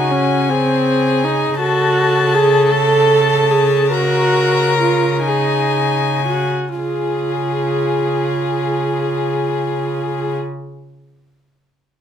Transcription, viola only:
Already playing: D#4
0.12 C#4
0.49 C4
1.24 D#4
1.61 F#4
2.34 G#4
2.71 A4
3.51 G#4
3.93 F#4
4.80 F4
5.25 D#4
6.27 F#4
6.79 F4

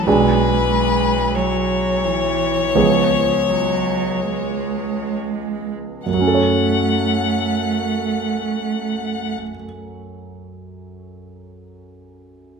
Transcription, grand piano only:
0.07 B1 G#3 D4 G#4
2.75 C#2 F3 B3 G#4
6.06 F#2
6.14 F#3
6.20 C#4
6.27 A4
6.35 C#5

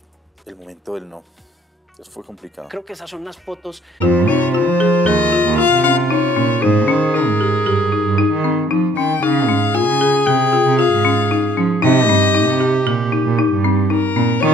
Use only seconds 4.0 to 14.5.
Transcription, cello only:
4.02 F2
4.28 C3
4.67 F3
5.06 D#2
5.45 D#2
5.71 C3
6.36 A#2
6.63 G#2
6.88 D#3
7.28 G#2
7.66 G2
8.06 G2
8.31 D#3
8.70 F3
8.97 D#3
9.22 C#3
9.49 G#2
9.88 C#3
10.26 C3
10.66 C3
10.92 G#2
11.57 F3
11.83 C3
12.09 G2
12.47 C3
12.86 A#2
13.25 A#2
13.51 G2
14.16 A#2
14.42 D#3

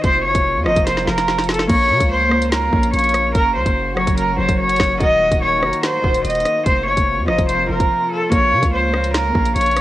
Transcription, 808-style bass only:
0.04 F1
0.25 F#1
0.35 F1
0.56 F2
0.66 F1
0.76 F1
1.07 F1
1.69 A#1
1.90 C#3
2.00 C#2
2.73 A#1
2.94 A#1
3.35 F#1
3.56 C#2
3.66 F#1
4.07 F#1
4.38 F#1
4.49 F#1
4.80 F#1
5.01 D#1
5.32 D#1
5.63 F1
6.04 D#1
6.25 D#1
6.66 F1
6.87 F#1
6.97 F1
7.18 F2
7.28 F1
7.38 F1
7.70 F1
7.80 F1
8.32 A#1
8.52 C#3
8.63 C#2
9.35 A#1
9.56 A#1

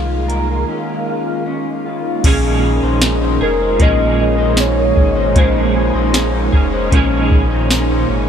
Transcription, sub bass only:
Already playing: C2
2.24 A#1
2.83 A#1
3.41 F1
3.80 A#1
4.97 G#1
5.36 A#1
5.94 A#1
6.54 F1
6.92 A#1
8.09 G#1

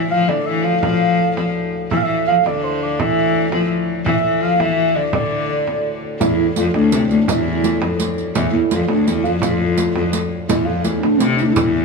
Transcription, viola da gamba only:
0.10 F3
0.28 D3
0.46 E3
0.64 F3
0.82 F3
1.37 F3
1.90 E3
2.04 E3
2.27 F3
2.45 D3
3.00 E3
3.52 F3
4.05 E3
4.23 E3
4.41 F3
4.60 E3
4.95 D3
5.13 D3
6.20 E2
6.57 F2
6.76 D2
6.93 C3
7.09 D2
7.27 E2
7.81 F2
8.36 E2
8.54 E2
8.72 F2
8.90 D2
9.07 E2
9.26 F2
9.44 F2
9.97 F2
10.49 E2
10.67 F2
10.86 E2
11.04 D2
11.20 C3
11.39 D2
11.48 D2
11.58 E2

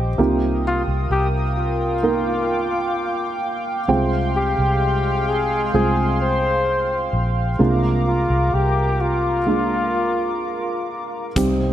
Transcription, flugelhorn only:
0.67 F4
1.12 G4
1.58 F4
4.36 G4
5.29 G#4
5.75 G#4
6.22 C5
8.08 F4
8.54 G4
9.02 F4

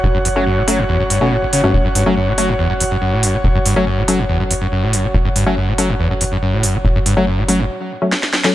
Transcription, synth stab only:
0.36 F#3 A3 C#4
0.68 F#3 A3 C#4
1.21 F#3 A3 C#4
1.64 F#3 A3 C#4
2.06 F#3 A3 C#4
2.38 F#3 A3 C#4
3.76 F#3 A3 C#4
4.08 F#3 A3 C#4
5.46 F#3 A3 C#4
5.78 F#3 A3 C#4
7.17 F#3 A3 C#4
7.48 F#3 A3 C#4
8.02 F#3 A3 C#4
8.44 F#3 A3 C#4

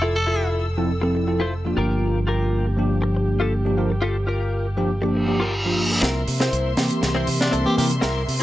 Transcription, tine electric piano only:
0.77 F3 C4 E4 A4
1.02 F3 C4 E4 A4
1.27 F3 C4 E4 A4
1.65 F3 A#3 D4 F4
2.77 F3 A#3 D4 G4
3.65 F3 A#3 D4 G4
3.77 F3 A#3 D4 A#4
4.77 F3 A#3 D4 G4
5.02 F3 A#3 D4 G4
5.27 F3 A#3 D4 G4
5.65 F3 A#3 D4 F4
6.77 E3 A#3 C4 G4
7.65 E3 A#3 C4 G4
7.77 E3 A#3 C4 A#4

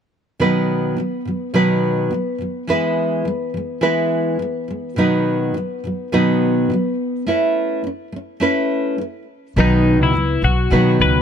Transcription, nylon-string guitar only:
0.40 B2 D#3 F#3 B3 D#4 B4
0.97 B2 D#3 F#3
1.25 B2 D#3 F#3
1.54 B2 D#3 F#3 B3 D#4 B4
2.11 B2 D#3 F#3
2.38 B2 D#3 F#3
2.67 E3 G#3 B3 E4 B4
3.25 E3 G#3
3.54 E3 G#3
3.81 E3 G#3 B3 E4 B4
4.39 E3 G#3
4.68 E3 G#3
4.96 B2 D#3 F#3 B3 D#4 B4
5.54 B2 D#3 F#3
5.84 B2 D#3 F#3
6.12 B2 D#3 F#3 B3 D#4 B4
6.70 B2 D#3 F#3
7.27 A3 C#4 E4 B4
7.84 A3 C#4
8.12 A3 C#4
8.40 A3 C#4 E4 B4
8.98 A3 C#4
9.57 B2 D#3 F#3 B3 D#4 B4
10.13 B2 D#3 F#3
10.42 B2 D#3 F#3
10.70 B2 D#3 F#3 B3 D#4 B4

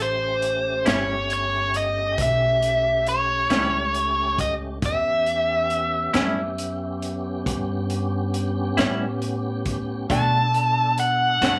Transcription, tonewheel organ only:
Already playing: A3 C#4 G4
4.83 B3 C#4 G4
10.09 D4 A4

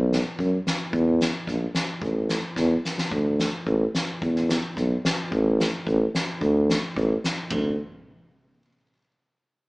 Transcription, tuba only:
Already playing: B1
0.39 F#2
0.93 E2
1.48 A#1
2.02 A1
2.57 E2
3.11 D2
3.66 A1
4.21 E2
4.76 B1
5.32 A1
5.86 A1
6.41 D2
6.96 A1
7.51 D2

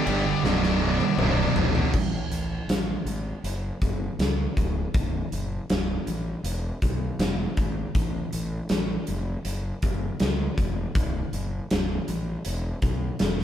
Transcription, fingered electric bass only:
0.06 G1
0.43 B0
1.17 B0
1.56 G#1
1.94 A1
2.30 A1
2.68 A1
3.05 G#1
3.43 F#1
3.81 F#1
4.19 C#2
4.57 C#1
4.94 B0
5.32 F#1
5.70 B0
6.07 A1
6.44 E1
6.82 B1
7.19 E1
7.57 G#1
7.95 A1
8.33 A1
8.70 A1
9.08 F1
9.45 F#1
9.83 F#1
10.20 C#2
10.58 E1
10.95 B0
11.32 F#1
11.71 B0
12.08 A1
12.46 E1
12.82 B1
13.20 E1

